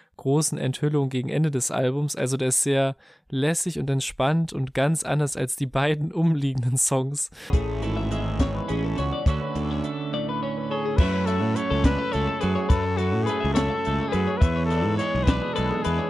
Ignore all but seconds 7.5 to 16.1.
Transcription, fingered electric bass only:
\new Staff \with { instrumentName = "Fingered electric bass" } { \clef bass \time 6/8 \key fis \minor \tempo 4. = 70 a,,8 gis,,4. a,,8 cis,16 r16 | d,16 r16 d,8 r2 | fis,8. a,16 r16 cis,8 r16 cis,16 r16 fis,16 r16 | fis,8. a,16 r16 cis,8 r16 cis,16 r16 fis,16 r16 |
e,8. gis,16 r16 b,,8 r16 b,,16 r16 e,16 r16 | }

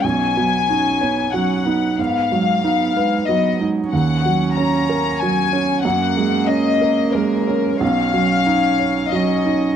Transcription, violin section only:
\new Staff \with { instrumentName = "Violin section" } { \time 3/4 \key b \lydian \tempo 4 = 92 gis''2 fis''4 | eis''2 dis''8 r8 | fis''4 ais''4 gis''4 | fis''4 dis''4 ais'4 |
eis''2 dis''4 | }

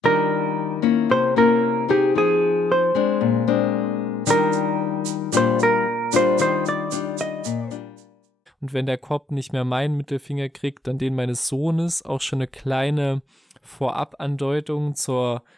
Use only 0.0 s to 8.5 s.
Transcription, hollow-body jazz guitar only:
\new Staff \with { instrumentName = "Hollow-body jazz guitar" } { \time 4/4 \key ees \major \tempo 4 = 114 bes'2 c''8 bes'4 g'8 | aes'4 c''2~ c''8 r8 | bes'2 c''8 bes'4 c''8 | c''8 d''4 ees''4 r4. | }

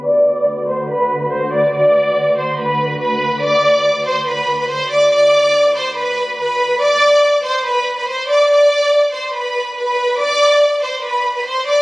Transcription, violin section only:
\new Staff \with { instrumentName = "Violin section" } { \time 4/4 \key b \phrygian \tempo 4 = 142 <d'' d'''>4. <c'' c'''>8 <b' b''>8. <b' b''>16 <c'' c'''>8 <d'' d'''>8 | <d'' d'''>4. <c'' c'''>8 <b' b''>4 <b' b''>4 | <d'' d'''>4. <c'' c'''>8 <b' b''>8. <b' b''>16 <c'' c'''>8 <d'' d'''>8 | <d'' d'''>4. <c'' c'''>8 <b' b''>4 <b' b''>4 |
<d'' d'''>4. <c'' c'''>8 <b' b''>8. <b' b''>16 <c'' c'''>8 <d'' d'''>8 | <d'' d'''>4. <c'' c'''>8 <b' b''>4 <b' b''>4 | <d'' d'''>4. <c'' c'''>8 <b' b''>8. <b' b''>16 <c'' c'''>8 <d'' d'''>8 | }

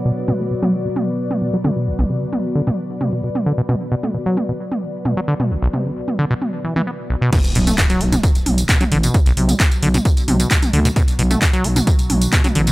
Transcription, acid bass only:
\new Staff \with { instrumentName = "Acid bass" } { \clef bass \time 4/4 \key b \minor \tempo 4 = 132 b,16 r16 b,16 a16 b,16 fis16 b16 b,16 r4 b,16 fis16 d16 b,16 | b,,16 b,,16 c16 d16 r8 d16 b,16 r8 c16 b,16 b,16 r16 d16 b,16 | b,16 r16 b,16 a16 b,16 fis16 b16 b,16 r4 b,16 fis16 d16 b,16 | b,,16 b,,16 c16 d16 r8 d16 b,16 r8 e16 e16 b16 r16 b,,16 b,16 |
b,16 r16 b,16 a16 b,16 fis16 b16 b,16 r4 b,16 fis16 d16 b,16 | b,,16 b,,16 c16 d16 r8 d16 b,16 r8 c16 b,16 b,16 r16 d16 b,16 | b,16 r16 b,16 a16 b,16 fis16 b16 b,16 r4 b,16 fis16 d16 b,16 | }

